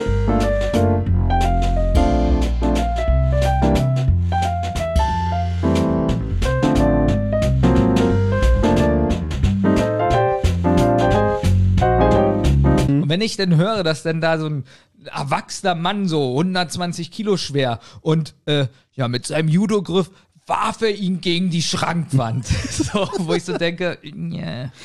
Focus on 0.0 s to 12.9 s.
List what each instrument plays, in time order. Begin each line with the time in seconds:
Already playing: grand piano A#4
0.06 upright bass G1, brush sweep
0.27 grand piano A3 A#3 D4 F4 A4
0.40 grand piano D5, snare, hi-hat pedal
0.61 snare
0.73 upright bass F#1, grand piano A3 A#3 D4 F4 A#4, snare, hi-hat pedal
1.06 upright bass F1, brush sweep, kick
1.30 grand piano G5
1.40 snare, hi-hat pedal
1.44 grand piano F5
1.62 snare
1.76 grand piano D#5
1.95 grand piano F3 A3 C4 D4 F5, kick, ride
2.07 upright bass A#1, brush sweep
2.28 grand piano D5, kick
2.41 snare, hi-hat pedal
2.62 grand piano F3 A3 C4 D4, snare
2.75 grand piano F5, snare, hi-hat pedal
2.96 grand piano E5, snare
3.08 upright bass C2, brush sweep, kick
3.32 grand piano D5
3.42 grand piano G5, snare, hi-hat pedal
3.62 grand piano E3 G3 A#3 D4, snare
3.74 upright bass C3, snare, hi-hat pedal
3.79 grand piano E5
3.96 snare
4.08 upright bass F2, brush sweep, kick
4.32 grand piano G5
4.42 grand piano F5, snare, hi-hat pedal
4.63 snare
4.75 upright bass E2, snare, hi-hat pedal
4.80 grand piano E5
4.95 grand piano A5, kick, ride
5.08 upright bass F2, brush sweep
5.32 grand piano F5
5.63 grand piano E3 G3 A3 C4
5.75 snare, hi-hat pedal
5.87 upright bass E2
5.97 upright bass C2
6.08 upright bass A#1, brush sweep, kick, snare
6.20 upright bass A1
6.30 upright bass F1
6.42 upright bass C2, grand piano C5, kick, snare, hi-hat pedal
6.62 grand piano D3 F3 A3 C4, muted upright bass stroke, snare
6.75 upright bass A1, kick, snare, hi-hat pedal
6.80 grand piano D5
7.08 upright bass G#1, brush sweep, kick, snare
7.32 grand piano D#5
7.42 upright bass C2, kick, snare, hi-hat pedal
7.63 grand piano F3 F#3 A#3 C4, snare
7.75 upright bass G#1, kick, snare
7.96 grand piano A#4, snare, ride
8.09 upright bass G1, brush sweep
8.32 grand piano C5
8.42 upright bass A#1, kick, snare, hi-hat pedal
8.54 upright bass G1
8.62 upright bass F1, grand piano F3 A3 A#3 D4, snare
8.76 upright bass D2, grand piano D5, kick, snare, hi-hat pedal
9.10 upright bass F2, brush sweep, kick, snare
9.21 upright bass D#2
9.30 upright bass C2, snare
9.43 upright bass G2, kick, snare
9.64 grand piano G3 A3 C4 D#4
9.76 upright bass A2, grand piano D#4 D#5, kick, snare, hi-hat pedal
9.80 grand piano A4 C5
9.99 grand piano F4 A4 C5 F5
10.10 upright bass A#2, grand piano D5 G5, brush sweep, kick, snare
10.14 grand piano G4 C5
10.31 muted upright bass stroke
10.43 upright bass F2, kick, snare, hi-hat pedal
10.64 grand piano F3 G3 C4 D4
10.77 upright bass A#1, grand piano F4 C5 D5 F5, kick, snare, hi-hat pedal
10.98 grand piano G4 C5 D5 G5, snare
11.10 upright bass G#1, grand piano G#5, brush sweep, kick, snare
11.14 grand piano G#4 C5 D#5
11.32 muted upright bass stroke
11.43 upright bass F#1, kick, snare, hi-hat pedal
11.77 upright bass A#1, grand piano F#5, kick, snare
11.82 grand piano F#4 C5 D#5
11.98 grand piano F3 G3 C4 D#4 G#4 C5 D#5 G#5
12.11 upright bass G#1, brush sweep, kick, snare
12.15 grand piano G4 C#5 D#5 G5
12.44 upright bass C#2, kick, snare, hi-hat pedal
12.64 grand piano F3 G3 C4 D#4
12.77 upright bass C2, kick, snare, hi-hat pedal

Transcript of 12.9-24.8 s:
Und wenn ich dann höre, dass dann da so ein erwachsener Mann so 120 Kilo schwer und äh, ja mit seinem Judo-Griff warf er ihn gegen die Schrankwand. so, wo ich so denke, yeah.